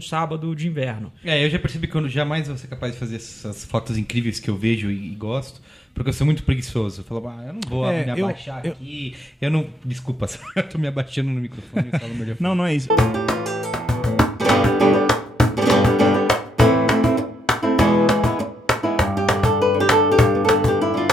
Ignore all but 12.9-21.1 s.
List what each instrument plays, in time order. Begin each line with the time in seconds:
12.97 nylon-string guitar A2 F4, cajon bass
13.14 nylon-string guitar G4
13.28 nylon-string guitar E3 F4, cajon slap
13.46 nylon-string guitar G4
13.63 nylon-string guitar A4
13.74 nylon-string guitar E2, cajon slap
13.89 nylon-string guitar B2, cajon bass
14.04 nylon-string guitar A2, cajon bass
14.19 muted nylon-string guitar stroke, cajon bass, cajon slap
14.40 nylon-string guitar B2 D3 G3 B3 G4
14.44 nylon-string guitar B2 D3 G3 B3 G4
14.48 nylon-string guitar G2 B2 D3 G3 B3 G4, cajon slap
14.64 nylon-string guitar D3 G3 B3 G4, cajon bass
14.80 nylon-string guitar G2 B2 D3 G3 B3 G4
14.93 nylon-string guitar D3 G3 B3 G4, cajon slap
15.09 muted nylon-string guitar stroke, cajon slap
15.25 cajon slap
15.40 muted nylon-string guitar stroke, cajon bass
15.57 nylon-string guitar B2 D3 G3 B3 G4
15.61 nylon-string guitar B2 D3 G3 B3 G4
15.66 nylon-string guitar B2 D3 G3 B3 G4
15.70 nylon-string guitar G2 B2 D3 G3 B3 G4, cajon slap
15.84 nylon-string guitar D3 G3 B3 G4, cajon bass
15.99 nylon-string guitar G2 B2 D3 G3 B3 G4
16.14 nylon-string guitar D3 G3 B3 G4, cajon slap
16.29 muted nylon-string guitar stroke, cajon slap
16.45 cajon slap
16.58 nylon-string guitar A2 E3 A3 C4 E4, cajon bass
16.88 nylon-string guitar E3 A3 C4 E4, cajon slap
17.03 nylon-string guitar A3 C4 E4, cajon bass
17.17 muted nylon-string guitar stroke
17.49 cajon slap
17.63 nylon-string guitar A3 C4 E4
17.78 nylon-string guitar E2 B2 E3 G#3 B3 E4, cajon bass, cajon slap
18.09 nylon-string guitar E3 G#3 B3 E4, cajon slap
18.24 nylon-string guitar E3 G#3 B3 E4, cajon bass
18.39 muted nylon-string guitar stroke
18.69 cajon slap
18.83 nylon-string guitar E3 G#3 B3 E4
18.99 nylon-string guitar G2, cajon bass, cajon slap
19.17 nylon-string guitar G4
19.29 nylon-string guitar D3, cajon slap
19.43 nylon-string guitar A4, cajon bass
19.62 nylon-string guitar B4
19.74 nylon-string guitar D3, cajon slap
19.80 nylon-string guitar G4
19.89 nylon-string guitar A4, cajon slap
20.12 nylon-string guitar G4
20.19 nylon-string guitar G2, cajon bass
20.35 nylon-string guitar B3
20.45 nylon-string guitar D3 A4
20.49 cajon slap
20.64 nylon-string guitar G4, cajon bass
20.81 nylon-string guitar E4
20.94 nylon-string guitar D3 F4, cajon slap
21.10 cajon slap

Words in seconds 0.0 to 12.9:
sábado de inverno. É, eu já percebi que eu jamais vou ser capaz de fazer essas fotos incríveis que eu vejo e, e gosto, porque eu sou muito preguiçoso. Eu falo, ah, eu não vou É, me eu- abaixar eu- aqui. Eu não. Desculpa, eu tô me abaixando no microfone e falo melhor. Não, não é isso.